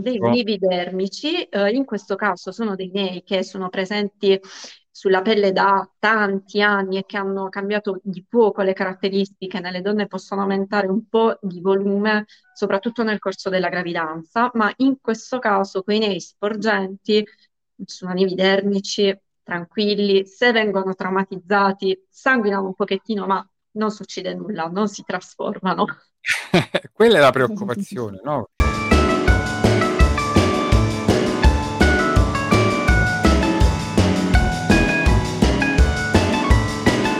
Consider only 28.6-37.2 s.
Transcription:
Already playing: upright bass D2, clean electric guitar D3 A3 D5, steel-string acoustic guitar D3
28.74 closed hi-hat
28.91 upright bass D2, steel-string acoustic guitar D3 A3 D4 F#4, clean electric guitar D3 B3 E5, snare, closed hi-hat
29.09 clean electric guitar D3 B3 E5, steel-string acoustic guitar D4 F#4, muted upright bass stroke, closed hi-hat
29.28 upright bass F#2, steel-string acoustic guitar A2, clean electric guitar D3 A3 F#5, kick, closed hi-hat
29.45 muted upright bass stroke, closed hi-hat
29.64 upright bass A2, steel-string acoustic guitar D3 A3 D4 F#4, clean electric guitar D3 B3, snare, closed hi-hat
29.81 clean electric guitar D3 B3 E5, steel-string acoustic guitar D4 F#4, muted upright bass stroke, closed hi-hat
29.99 upright bass D2, clean electric guitar D3 A3 E5, steel-string acoustic guitar D3, kick, closed hi-hat
30.18 clean electric guitar D5, muted upright bass stroke, closed hi-hat
30.35 upright bass F#2, steel-string acoustic guitar D3 A3 D4 F#4, clean electric guitar D3 B3 D5, snare, closed hi-hat
30.54 clean electric guitar D3 B3, steel-string acoustic guitar D4 F#4, muted upright bass stroke, closed hi-hat
30.72 upright bass A2, steel-string acoustic guitar A2, clean electric guitar D3 A3, kick, closed hi-hat
30.90 muted upright bass stroke, closed hi-hat
31.07 upright bass B2, clean electric guitar D3 B3, steel-string acoustic guitar D3 A3 D4 F#4, snare, closed hi-hat
31.25 clean electric guitar D3 B3, steel-string acoustic guitar D4 F#4, muted upright bass stroke, closed hi-hat
31.43 upright bass D2, clean electric guitar D3 A3 A5, steel-string acoustic guitar D3, kick, closed hi-hat
31.63 muted upright bass stroke, closed hi-hat
31.80 upright bass D2, steel-string acoustic guitar D3 A3 D4 F#4, clean electric guitar D3 B3 F#5, snare, closed hi-hat
31.98 clean electric guitar D3 B3 E5, closed hi-hat
32.16 upright bass F#2, steel-string acoustic guitar A2, clean electric guitar D3 A3 D5, kick, closed hi-hat
32.35 clean electric guitar C#5, muted upright bass stroke, closed hi-hat
32.51 upright bass A2, steel-string acoustic guitar D3 A3 D4 F#4, clean electric guitar D3 B3 D5, snare, closed hi-hat
32.70 clean electric guitar D3 B3, steel-string acoustic guitar D4 F#4, muted upright bass stroke, closed hi-hat
32.88 upright bass A1, steel-string acoustic guitar A2, clean electric guitar A2 E3 F#5, kick, closed hi-hat
33.06 muted upright bass stroke, closed hi-hat
33.24 upright bass C#2, clean electric guitar A2 F#3 E5, steel-string acoustic guitar E3 A3 C#4 E4, snare, closed hi-hat
33.41 clean electric guitar A2 F#3 A5, steel-string acoustic guitar C#4 E4, closed hi-hat
33.60 upright bass E2, steel-string acoustic guitar G2, clean electric guitar A2 E3, kick, closed hi-hat
33.79 muted upright bass stroke, closed hi-hat
33.97 steel-string acoustic guitar F#2, upright bass F#2, clean electric guitar A2 F#3, snare, closed hi-hat
34.15 clean electric guitar A2 F#3, closed hi-hat
34.33 upright bass E1, clean electric guitar E2 B2 F#5, steel-string acoustic guitar E2, kick, closed hi-hat
34.52 muted upright bass stroke, closed hi-hat
34.69 upright bass E1, clean electric guitar E2 C#3 G#5, steel-string acoustic guitar E3 G#3 B3 E4, snare, closed hi-hat
34.87 clean electric guitar E2 C#3 G#5, steel-string acoustic guitar B3 E4, muted upright bass stroke, closed hi-hat
35.06 upright bass G#1, clean electric guitar E2 B2 B5, steel-string acoustic guitar B2, kick, closed hi-hat
35.24 muted upright bass stroke, closed hi-hat
35.41 upright bass B1, clean electric guitar E2 C#3, steel-string acoustic guitar C#3, snare, closed hi-hat
35.59 clean electric guitar E2 C#3 G#5, muted upright bass stroke, closed hi-hat
35.77 upright bass D2, clean electric guitar D3 A3 F#5, steel-string acoustic guitar D3, kick, closed hi-hat
35.96 muted upright bass stroke, closed hi-hat
36.14 upright bass F#2, steel-string acoustic guitar D3 A3 D4 F#4, clean electric guitar D3 B3 A5, snare, closed hi-hat
36.32 clean electric guitar D3 B3 A5, steel-string acoustic guitar D4 F#4, muted upright bass stroke, closed hi-hat
36.44 clean electric guitar C#6
36.49 upright bass A2, steel-string acoustic guitar A2, clean electric guitar D3 A3 B5, kick, closed hi-hat
36.68 muted upright bass stroke, closed hi-hat
36.86 upright bass B2, clean electric guitar D3 B3 B5, steel-string acoustic guitar D3 A3 D4 F#4, snare, closed hi-hat
37.04 clean electric guitar D3 B3 A5, steel-string acoustic guitar D4 F#4, muted upright bass stroke, closed hi-hat

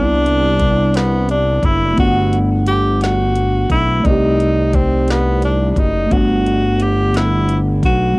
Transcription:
Already playing: analog synth bass C2, tine electric piano G3 B3 D4, tenor saxophone D4
0.03 tine electric piano E4
0.26 closed hi-hat
0.60 kick, closed hi-hat
0.94 tenor saxophone B3, snare, closed hi-hat
1.29 tenor saxophone D4, closed hi-hat
1.63 analog synth bass F#1, tenor saxophone E4, kick, closed hi-hat
1.93 tine electric piano A3 B3
1.98 analog synth bass G1, tine electric piano D4, tenor saxophone F#4, kick, closed hi-hat
2.04 tine electric piano F#5
2.33 closed hi-hat
2.66 tenor saxophone G4, closed hi-hat
3.01 tenor saxophone F#4, snare, closed hi-hat
3.35 closed hi-hat
3.70 analog synth bass B1, tenor saxophone E4, kick, closed hi-hat
4.00 tine electric piano A3 D5
4.05 analog synth bass C2, tenor saxophone D#4, tine electric piano D#4, kick, closed hi-hat
4.11 tine electric piano G4
4.40 closed hi-hat
4.73 tenor saxophone C4, kick, closed hi-hat
5.08 tenor saxophone B3, snare, closed hi-hat
5.42 tenor saxophone D4, closed hi-hat
5.71 tenor saxophone D4
5.76 analog synth bass F#1, tenor saxophone D#4, kick, closed hi-hat
6.06 tine electric piano A3 B3
6.11 analog synth bass G1, tine electric piano D4, tenor saxophone F#4, kick, closed hi-hat
6.17 tine electric piano F#5
6.46 closed hi-hat
6.80 tenor saxophone G4, closed hi-hat
7.14 tenor saxophone E4, snare, closed hi-hat
7.49 closed hi-hat
7.83 analog synth bass B1, tenor saxophone F#4, kick, closed hi-hat
8.13 tine electric piano G3

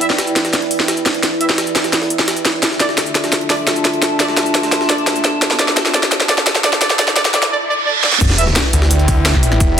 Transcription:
Already playing: analog synth pad E4 B4 E5, ambient pad E4 D5 G5
0.01 brass ensemble E4 B4 E5, closed hi-hat
0.10 snare
0.19 snare, closed hi-hat
0.27 closed hi-hat
0.36 snare, closed hi-hat
0.45 snare, closed hi-hat
0.53 snare, closed hi-hat
0.62 closed hi-hat
0.71 closed hi-hat, open hi-hat
0.80 snare
0.88 snare, closed hi-hat
0.97 closed hi-hat
1.06 snare, closed hi-hat
1.14 closed hi-hat
1.23 snare, closed hi-hat
1.41 brass ensemble E4 B4 E5, closed hi-hat
1.49 snare
1.58 snare, closed hi-hat
1.67 closed hi-hat
1.75 snare, closed hi-hat
1.84 snare, closed hi-hat
1.93 snare, closed hi-hat
2.02 snare
2.10 closed hi-hat
2.19 snare, closed hi-hat
2.28 snare, closed hi-hat
2.37 closed hi-hat
2.45 snare, closed hi-hat
2.63 analog synth pad D4 A4 E5, ambient pad F4, snare, closed hi-hat, riser
2.71 snare
2.80 brass ensemble D4 A4 D5, snare, closed hi-hat
2.89 ambient pad A5, snare
2.98 snare, closed hi-hat
3.06 closed hi-hat
3.15 snare, closed hi-hat
3.24 snare, closed hi-hat
3.32 snare, closed hi-hat
3.41 closed hi-hat
3.50 brass ensemble D4 A4 D5, snare, closed hi-hat, open hi-hat
3.67 snare, closed hi-hat
3.76 closed hi-hat
3.85 snare, closed hi-hat
3.94 closed hi-hat
4.02 snare, closed hi-hat
4.20 brass ensemble D4 A4 D5, snare, closed hi-hat
4.28 snare
4.37 snare, closed hi-hat
4.46 closed hi-hat
4.55 snare, closed hi-hat
4.63 snare, closed hi-hat
4.72 snare, closed hi-hat
4.81 snare
4.89 brass ensemble D4 A4 D5, snare, closed hi-hat
4.98 closed hi-hat
5.07 snare, closed hi-hat
5.16 closed hi-hat
5.24 snare, closed hi-hat
5.42 snare, closed hi-hat
5.51 snare
5.59 brass ensemble D4 A4 D5, snare, closed hi-hat
5.68 snare
5.77 snare, closed hi-hat
5.86 snare, closed hi-hat
5.94 brass ensemble D4 A4 D5, snare, closed hi-hat
6.03 snare, closed hi-hat
6.12 snare, closed hi-hat
6.20 snare, closed hi-hat
6.29 brass ensemble D4 A4 D5, snare, closed hi-hat, open hi-hat
6.38 snare
6.46 snare, closed hi-hat
6.55 snare, closed hi-hat
6.64 brass ensemble D4 A4 D5, snare, closed hi-hat
6.73 snare, closed hi-hat
6.81 brass ensemble D4 A4 D5, snare, closed hi-hat
6.90 snare
6.99 brass ensemble D4 A4 D5, snare, closed hi-hat
7.08 snare, closed hi-hat
7.16 brass ensemble D4 A4 D5, snare, closed hi-hat
7.25 snare, closed hi-hat
7.34 brass ensemble D4 A4 D5, snare, closed hi-hat
7.42 snare, closed hi-hat
7.51 brass ensemble D4 A4 D5, reverse cymbal
7.69 brass ensemble D4 A4 D5
7.86 brass ensemble D4 A4 D5
8.03 brass ensemble D4 A4 D5, snare
8.12 snare
8.21 detuned saw bass E1, ambient pad E4, analog synth pad E4 B4 E5, kick, closed hi-hat, crash, sub drop
8.29 ambient pad D5, snare
8.38 brass ensemble E4 B4 E5, ambient pad G5, closed hi-hat
8.47 snare
8.56 snare, closed hi-hat
8.73 detuned saw bass D2, closed hi-hat
8.82 snare
8.91 closed hi-hat
8.99 closed hi-hat
9.08 kick, closed hi-hat, open hi-hat
9.26 snare, closed hi-hat
9.34 kick, snare
9.43 closed hi-hat
9.52 snare, closed hi-hat
9.60 detuned saw bass E1, kick, closed hi-hat

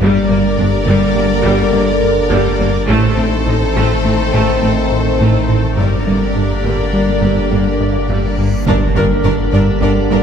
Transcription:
0.00 sub bass G1, double bass section G1, analog synth bass G2, cello section G2, french horn section D3 A#4, viola section G3, ambient pad A#3 D4 G4 D5, violin section A#4 D5
0.29 double bass section G1, cello section G2, analog synth bass G3, viola section A#3
0.58 double bass section G1, analog synth bass G2, cello section G2, viola section D4
0.86 double bass section G1, cello section G2, analog synth bass G2, viola section G3
1.16 double bass section G1, cello section G2, analog synth bass G3, viola section A#3
1.44 double bass section G1, cello section G2, analog synth bass G2, viola section G3
1.73 double bass section G1, cello section G2, analog synth bass G3, viola section A#3, felt piano D5
2.03 analog synth bass G2
2.31 double bass section G1, cello section G2, analog synth bass G2, viola section G3
2.60 double bass section G1, cello section G2, analog synth bass G2, viola section A#3
2.88 double bass section A1, sub bass A1, cello section A2, analog synth bass A2, french horn section D#3 C5, ambient pad A3 C4 D#4 A4, viola section A3, violin section A4 C5
3.18 double bass section A1, cello section A2, analog synth bass A3, viola section C4
3.46 double bass section A1, cello section A2, analog synth bass A2, viola section D#4, felt piano A4
3.75 double bass section A1, cello section A2, analog synth bass A2, viola section A3
4.04 double bass section A1, cello section A2, analog synth bass A3, viola section C4
4.33 double bass section A1, cello section A2, analog synth bass A2, viola section A3
4.62 double bass section A1, cello section A2, analog synth bass A3, viola section C4
4.92 analog synth bass A2
5.20 double bass section A1, cello section A2, analog synth bass A2, viola section A3
5.48 double bass section A1, analog synth bass A2, cello section A2, viola section C4
5.77 double bass section G1, sub bass G1, cello section G2, analog synth bass G2, french horn section D3 A#4, viola section G3, ambient pad A#3 D4 G4 D5, violin section A#4 D5, reverse cymbal
6.06 double bass section G1, cello section G2, analog synth bass G3, viola section A#3
6.35 double bass section G1, cello section G2, analog synth bass G2, viola section D4
6.64 double bass section G1, cello section G2, analog synth bass G2, viola section G3
6.93 double bass section G1, cello section G2, analog synth bass G3, viola section A#3
7.21 double bass section G1, analog synth bass G2, cello section G2, viola section G3
7.51 double bass section G1, cello section G2, analog synth bass G3, viola section A#3
7.80 analog synth bass G2, felt piano D5
8.09 double bass section G1, analog synth bass G2, cello section G2, viola section G3
8.38 double bass section G1, analog synth bass G2, cello section G2, viola section A#3
8.66 sub bass G1, double bass section G1, analog synth bass G2, cello section G2, french horn section D3 A#4, ambient pad A#3 D4 G4 D5, viola section D4, violin section A#4 D5, impact
8.96 double bass section G1, cello section G2, analog synth bass G3, viola section D4, violin section A#4 D5, felt piano A#4
9.24 double bass section G1, cello section G2, analog synth bass G2, viola section D4, violin section A#4 D5
9.52 double bass section G1, analog synth bass G2, cello section G2, viola section D4, violin section A#4 D5
9.82 double bass section G1, cello section G2, analog synth bass G3, viola section D4, violin section A#4 D5
10.10 double bass section G1, analog synth bass G2, cello section G2, viola section D4, violin section A#4 D5

